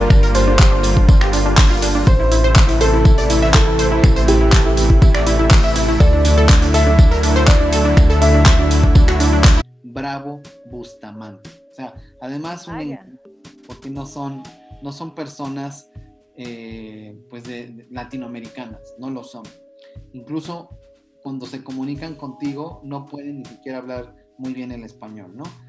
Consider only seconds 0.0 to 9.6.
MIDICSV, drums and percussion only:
0, 0, Header, 1, 2, 480
1, 0, Start_track
1, 0, Tempo, 491803
1, 101, Time_signature, 4, 2, 24, 8
1, 9391, End_track
2, 0, Start_track
2, 0, Title_t, "Drums"
2, 100, Note_on_c, 9, 36, 123
2, 101, Note_on_c, 9, 26, 63
2, 102, Note_on_c, 9, 54, 86
2, 198, Note_off_c, 9, 36, 0
2, 199, Note_off_c, 9, 26, 0
2, 200, Note_off_c, 9, 54, 0
2, 224, Note_on_c, 9, 42, 44
2, 321, Note_off_c, 9, 42, 0
2, 338, Note_on_c, 9, 54, 68
2, 341, Note_on_c, 9, 46, 113
2, 435, Note_off_c, 9, 54, 0
2, 439, Note_off_c, 9, 46, 0
2, 577, Note_on_c, 9, 39, 127
2, 578, Note_on_c, 9, 38, 108
2, 580, Note_on_c, 9, 36, 119
2, 582, Note_on_c, 9, 54, 80
2, 675, Note_off_c, 9, 39, 0
2, 676, Note_off_c, 9, 38, 0
2, 678, Note_off_c, 9, 36, 0
2, 680, Note_off_c, 9, 54, 0
2, 813, Note_on_c, 9, 54, 68
2, 821, Note_on_c, 9, 46, 108
2, 911, Note_off_c, 9, 54, 0
2, 918, Note_off_c, 9, 46, 0
2, 943, Note_on_c, 9, 36, 65
2, 1041, Note_off_c, 9, 36, 0
2, 1060, Note_on_c, 9, 36, 119
2, 1061, Note_on_c, 9, 54, 93
2, 1158, Note_off_c, 9, 36, 0
2, 1159, Note_off_c, 9, 54, 0
2, 1182, Note_on_c, 9, 38, 53
2, 1183, Note_on_c, 9, 26, 64
2, 1280, Note_off_c, 9, 38, 0
2, 1281, Note_off_c, 9, 26, 0
2, 1297, Note_on_c, 9, 54, 59
2, 1301, Note_on_c, 9, 46, 106
2, 1394, Note_off_c, 9, 54, 0
2, 1399, Note_off_c, 9, 46, 0
2, 1537, Note_on_c, 9, 39, 122
2, 1541, Note_on_c, 9, 36, 125
2, 1541, Note_on_c, 9, 38, 126
2, 1541, Note_on_c, 9, 46, 85
2, 1635, Note_off_c, 9, 39, 0
2, 1638, Note_off_c, 9, 36, 0
2, 1639, Note_off_c, 9, 38, 0
2, 1639, Note_off_c, 9, 46, 0
2, 1778, Note_on_c, 9, 54, 70
2, 1781, Note_on_c, 9, 46, 118
2, 1876, Note_off_c, 9, 54, 0
2, 1878, Note_off_c, 9, 46, 0
2, 2021, Note_on_c, 9, 36, 125
2, 2023, Note_on_c, 9, 54, 90
2, 2118, Note_off_c, 9, 36, 0
2, 2121, Note_off_c, 9, 54, 0
2, 2260, Note_on_c, 9, 46, 115
2, 2261, Note_on_c, 9, 54, 72
2, 2358, Note_off_c, 9, 46, 0
2, 2359, Note_off_c, 9, 54, 0
2, 2497, Note_on_c, 9, 39, 123
2, 2501, Note_on_c, 9, 36, 127
2, 2502, Note_on_c, 9, 38, 105
2, 2503, Note_on_c, 9, 54, 90
2, 2594, Note_off_c, 9, 39, 0
2, 2598, Note_off_c, 9, 36, 0
2, 2599, Note_off_c, 9, 38, 0
2, 2601, Note_off_c, 9, 54, 0
2, 2623, Note_on_c, 9, 46, 66
2, 2624, Note_on_c, 9, 38, 56
2, 2721, Note_off_c, 9, 46, 0
2, 2722, Note_off_c, 9, 38, 0
2, 2740, Note_on_c, 9, 54, 65
2, 2741, Note_on_c, 9, 46, 110
2, 2837, Note_off_c, 9, 54, 0
2, 2838, Note_off_c, 9, 46, 0
2, 2978, Note_on_c, 9, 54, 91
2, 2980, Note_on_c, 9, 36, 125
2, 3075, Note_off_c, 9, 54, 0
2, 3078, Note_off_c, 9, 36, 0
2, 3103, Note_on_c, 9, 42, 43
2, 3200, Note_off_c, 9, 42, 0
2, 3220, Note_on_c, 9, 46, 117
2, 3223, Note_on_c, 9, 54, 70
2, 3318, Note_off_c, 9, 46, 0
2, 3321, Note_off_c, 9, 54, 0
2, 3351, Note_on_c, 9, 38, 40
2, 3449, Note_off_c, 9, 38, 0
2, 3456, Note_on_c, 9, 39, 122
2, 3460, Note_on_c, 9, 36, 127
2, 3460, Note_on_c, 9, 54, 98
2, 3465, Note_on_c, 9, 38, 120
2, 3554, Note_off_c, 9, 39, 0
2, 3558, Note_off_c, 9, 36, 0
2, 3558, Note_off_c, 9, 54, 0
2, 3563, Note_off_c, 9, 38, 0
2, 3697, Note_on_c, 9, 54, 63
2, 3700, Note_on_c, 9, 46, 117
2, 3795, Note_off_c, 9, 54, 0
2, 3797, Note_off_c, 9, 46, 0
2, 3940, Note_on_c, 9, 26, 58
2, 3940, Note_on_c, 9, 36, 120
2, 3945, Note_on_c, 9, 54, 95
2, 4038, Note_off_c, 9, 26, 0
2, 4038, Note_off_c, 9, 36, 0
2, 4043, Note_off_c, 9, 54, 0
2, 4063, Note_on_c, 9, 42, 47
2, 4160, Note_off_c, 9, 42, 0
2, 4179, Note_on_c, 9, 54, 65
2, 4180, Note_on_c, 9, 46, 112
2, 4277, Note_off_c, 9, 46, 0
2, 4277, Note_off_c, 9, 54, 0
2, 4416, Note_on_c, 9, 39, 116
2, 4420, Note_on_c, 9, 36, 119
2, 4424, Note_on_c, 9, 38, 120
2, 4426, Note_on_c, 9, 54, 81
2, 4514, Note_off_c, 9, 39, 0
2, 4518, Note_off_c, 9, 36, 0
2, 4522, Note_off_c, 9, 38, 0
2, 4523, Note_off_c, 9, 54, 0
2, 4657, Note_on_c, 9, 54, 68
2, 4660, Note_on_c, 9, 46, 112
2, 4754, Note_off_c, 9, 54, 0
2, 4757, Note_off_c, 9, 46, 0
2, 4783, Note_on_c, 9, 36, 62
2, 4880, Note_off_c, 9, 36, 0
2, 4900, Note_on_c, 9, 36, 119
2, 4900, Note_on_c, 9, 54, 89
2, 4998, Note_off_c, 9, 36, 0
2, 4998, Note_off_c, 9, 54, 0
2, 5022, Note_on_c, 9, 26, 60
2, 5025, Note_on_c, 9, 38, 59
2, 5120, Note_off_c, 9, 26, 0
2, 5123, Note_off_c, 9, 38, 0
2, 5140, Note_on_c, 9, 46, 113
2, 5143, Note_on_c, 9, 54, 67
2, 5237, Note_off_c, 9, 46, 0
2, 5240, Note_off_c, 9, 54, 0
2, 5376, Note_on_c, 9, 39, 116
2, 5378, Note_on_c, 9, 46, 90
2, 5380, Note_on_c, 9, 36, 127
2, 5384, Note_on_c, 9, 38, 119
2, 5473, Note_off_c, 9, 39, 0
2, 5476, Note_off_c, 9, 46, 0
2, 5477, Note_off_c, 9, 36, 0
2, 5481, Note_off_c, 9, 38, 0
2, 5617, Note_on_c, 9, 54, 71
2, 5620, Note_on_c, 9, 46, 113
2, 5714, Note_off_c, 9, 54, 0
2, 5717, Note_off_c, 9, 46, 0
2, 5860, Note_on_c, 9, 36, 114
2, 5860, Note_on_c, 9, 54, 80
2, 5957, Note_off_c, 9, 36, 0
2, 5958, Note_off_c, 9, 54, 0
2, 6096, Note_on_c, 9, 54, 74
2, 6100, Note_on_c, 9, 46, 105
2, 6194, Note_off_c, 9, 54, 0
2, 6198, Note_off_c, 9, 46, 0
2, 6336, Note_on_c, 9, 39, 116
2, 6338, Note_on_c, 9, 54, 90
2, 6340, Note_on_c, 9, 36, 118
2, 6343, Note_on_c, 9, 38, 114
2, 6434, Note_off_c, 9, 39, 0
2, 6435, Note_off_c, 9, 54, 0
2, 6437, Note_off_c, 9, 36, 0
2, 6441, Note_off_c, 9, 38, 0
2, 6460, Note_on_c, 9, 38, 58
2, 6463, Note_on_c, 9, 46, 61
2, 6558, Note_off_c, 9, 38, 0
2, 6561, Note_off_c, 9, 46, 0
2, 6580, Note_on_c, 9, 46, 103
2, 6581, Note_on_c, 9, 54, 66
2, 6678, Note_off_c, 9, 46, 0
2, 6679, Note_off_c, 9, 54, 0
2, 6820, Note_on_c, 9, 36, 117
2, 6823, Note_on_c, 9, 54, 85
2, 6918, Note_off_c, 9, 36, 0
2, 6920, Note_off_c, 9, 54, 0
2, 6946, Note_on_c, 9, 42, 43
2, 7044, Note_off_c, 9, 42, 0
2, 7059, Note_on_c, 9, 54, 64
2, 7060, Note_on_c, 9, 46, 108
2, 7157, Note_off_c, 9, 54, 0
2, 7158, Note_off_c, 9, 46, 0
2, 7177, Note_on_c, 9, 38, 46
2, 7274, Note_off_c, 9, 38, 0
2, 7296, Note_on_c, 9, 39, 113
2, 7298, Note_on_c, 9, 38, 126
2, 7300, Note_on_c, 9, 36, 123
2, 7302, Note_on_c, 9, 54, 90
2, 7394, Note_off_c, 9, 39, 0
2, 7395, Note_off_c, 9, 38, 0
2, 7397, Note_off_c, 9, 36, 0
2, 7400, Note_off_c, 9, 54, 0
2, 7540, Note_on_c, 9, 46, 112
2, 7541, Note_on_c, 9, 54, 67
2, 7638, Note_off_c, 9, 46, 0
2, 7639, Note_off_c, 9, 54, 0
2, 7779, Note_on_c, 9, 54, 90
2, 7780, Note_on_c, 9, 26, 60
2, 7780, Note_on_c, 9, 36, 115
2, 7876, Note_off_c, 9, 54, 0
2, 7878, Note_off_c, 9, 26, 0
2, 7878, Note_off_c, 9, 36, 0
2, 7906, Note_on_c, 9, 42, 39
2, 8003, Note_off_c, 9, 42, 0
2, 8018, Note_on_c, 9, 54, 72
2, 8020, Note_on_c, 9, 46, 105
2, 8115, Note_off_c, 9, 54, 0
2, 8118, Note_off_c, 9, 46, 0
2, 8256, Note_on_c, 9, 39, 115
2, 8259, Note_on_c, 9, 38, 116
2, 8260, Note_on_c, 9, 36, 115
2, 8263, Note_on_c, 9, 54, 87
2, 8354, Note_off_c, 9, 39, 0
2, 8356, Note_off_c, 9, 38, 0
2, 8358, Note_off_c, 9, 36, 0
2, 8360, Note_off_c, 9, 54, 0
2, 8500, Note_on_c, 9, 46, 106
2, 8503, Note_on_c, 9, 54, 66
2, 8598, Note_off_c, 9, 46, 0
2, 8600, Note_off_c, 9, 54, 0
2, 8623, Note_on_c, 9, 36, 61
2, 8720, Note_off_c, 9, 36, 0
2, 8737, Note_on_c, 9, 54, 85
2, 8740, Note_on_c, 9, 36, 107
2, 8834, Note_off_c, 9, 54, 0
2, 8838, Note_off_c, 9, 36, 0
2, 8863, Note_on_c, 9, 26, 65
2, 8866, Note_on_c, 9, 38, 56
2, 8961, Note_off_c, 9, 26, 0
2, 8964, Note_off_c, 9, 38, 0
2, 8981, Note_on_c, 9, 46, 106
2, 8988, Note_on_c, 9, 54, 62
2, 9078, Note_off_c, 9, 46, 0
2, 9085, Note_off_c, 9, 54, 0
2, 9216, Note_on_c, 9, 39, 115
2, 9216, Note_on_c, 9, 46, 79
2, 9220, Note_on_c, 9, 36, 124
2, 9221, Note_on_c, 9, 38, 124
2, 9313, Note_off_c, 9, 46, 0
2, 9314, Note_off_c, 9, 39, 0
2, 9318, Note_off_c, 9, 36, 0
2, 9319, Note_off_c, 9, 38, 0
2, 9391, End_track
0, 0, End_of_file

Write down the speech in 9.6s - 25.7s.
Bravo Bustamante. O sea, además, porque no son, no son personas eh, pues de, latinoamericanas, no lo son. Incluso cuando se comunican contigo no pueden ni siquiera hablar muy bien el español, ¿no?